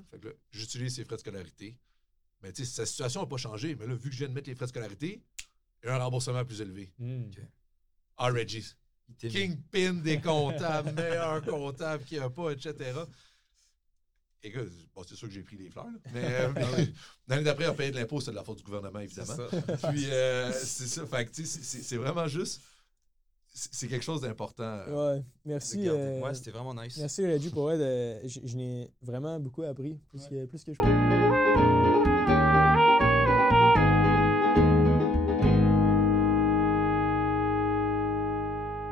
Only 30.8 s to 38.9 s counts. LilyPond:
<<
  \new Staff \with { instrumentName = "Trumpet" } { \time 6/8 \key gis \minor \tempo 4. = 72 gis'4 bis'8 ais'8.~ ais'32 ais'32 gis'8 | g'4 ais'8 cis''8 b'8 ais'8 | gis'2~ gis'8 r8 | gis'2.~ |
gis'2. | }
  \new Staff \with { instrumentName = "Nylon-string guitar" } { \time 6/8 \key gis \minor <ais, eis gis d' gis'>8 <eis gis d' gis'>16 <gis d' gis'>8 <gis d' gis'>16 <ais, eis gis d' gis'>8 <eis gis d' gis'>16 <gis d' gis'>8 <gis d' gis'>16 | <dis ais cis' g'>8 <dis ais cis' g'>16 <ais cis' g'>8 <ais cis' g'>16 <dis ais cis' g'>8 <dis ais cis' g'>16 <ais cis' g'>8 <ais cis' g'>16 | <gis, dis gis b dis' gis'>8 <gis b dis' gis'>16 <gis b dis' gis'>8 <gis b dis' gis'>16 <gis, dis gis b dis' gis'>8 <gis b dis' gis'>16 <gis b dis' gis'>8 <gis b dis' gis'>16 | <gis, dis gis b dis' gis'>2.~ |
<gis, dis gis b dis' gis'>2. | }
  \new Staff \with { instrumentName = "Upright bass" } { \clef bass \time 6/8 \key gis \minor ais,,4. eis,4 eis,8 | dis,4. ais,,4 ais,,8 | gis,,4. dis,4 dis,8 | gis,,2.~ |
gis,,2. | }
>>